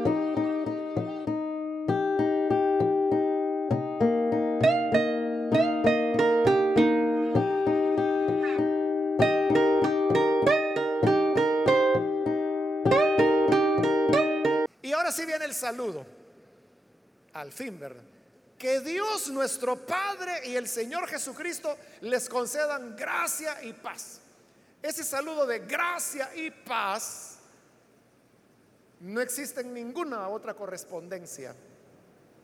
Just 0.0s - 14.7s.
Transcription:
<<
  \new Staff \with { instrumentName = "Resonator guitar played with a steel bar" } { \time 12/8 \key f \dorian \tempo 4. = 65 g'2 r1 | r4. f''8 ees''4 f''8 ees''8 bes'8 g'8 ees'4~ | ees'2 r4 ees''8 bes'8 g'8 bes'8 ees''8 bes'8 | g'8 bes'8 c''8 r4. ees''8 bes'8 g'8 bes'8 ees''8 bes'8 | }
  \new Staff \with { instrumentName = "Steel-string acoustic guitar" } { \time 12/8 \key f \dorian << { ees'8 ees'8 ees'4 ees'4 g'8 ees'8 g'4 ees'4 | ees'8 bes8 ees'4 bes4 ees'8 bes8 ees'4 bes4 | g'8 ees'8 g'4 ees'4 g'8 ees'8 ees'4 ees'4 | ees'8 ees'8 g'4 ees'4 g'8 ees'8 ees'4 ees'4 | } \\ { f4 r8 f4 r8 f4 r8 f4 r8 | c4 r8 c4 r8 c4 r8 c4 r8 | f4 r8 f4 r8 f4 r8 f4 r8 | f4 r8 f4 r8 f4 r8 f4 r8 | } >> }
>>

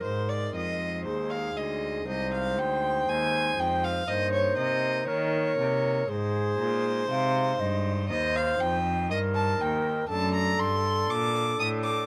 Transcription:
<<
  \new Staff \with { instrumentName = "Violin" } { \time 4/4 \key aes \lydian \tempo 4 = 60 c''16 d''16 ees''8 c''16 f''16 ees''8 ees''16 f''16 g''8 aes''8 g''16 f''16 | ees''16 des''16 ees''8 des''4 c''2 | \key c \dorian ees''16 f''16 g''8 ees''16 a''16 g''8 a''16 bes''16 c'''8 d'''8 ees'''16 d'''16 | }
  \new Staff \with { instrumentName = "Flute" } { \time 4/4 \key aes \lydian bes'8 r8 aes'4 c''2 | c''4 bes'4 aes'4 f''8 ees''8 | \key c \dorian c''4 bes'4 a'2 | }
  \new Staff \with { instrumentName = "Pipe organ" } { \time 4/4 \key aes \lydian <aes ees' c''>1 | <bes ees' bes'>2 <aes ees' c''>2 | \key c \dorian <ees' c''>2 <a d' d''>2 | }
  \new Staff \with { instrumentName = "Pipe organ" } { \clef bass \time 4/4 \key aes \lydian aes,8 f,8 ees,8 d,8 c,8 d,8 ees,8 f,8 | g,8 c8 ees8 c8 aes,8 bes,8 c8 g,8 | \key c \dorian ees,8 f,8 g,8 ees,8 fis,8 g,8 bes,8 a,8 | }
  \new Staff \with { instrumentName = "Cello" } { \clef bass \time 4/4 \key aes \lydian aes,8 f,8 ees,8 d,8 c,8 d,8 ees,8 f,8 | g,8 c8 ees8 c8 aes,8 bes,8 c8 g,8 | \key c \dorian ees,8 f,8 g,8 ees,8 fis,8 g,8 bes,8 a,8 | }
>>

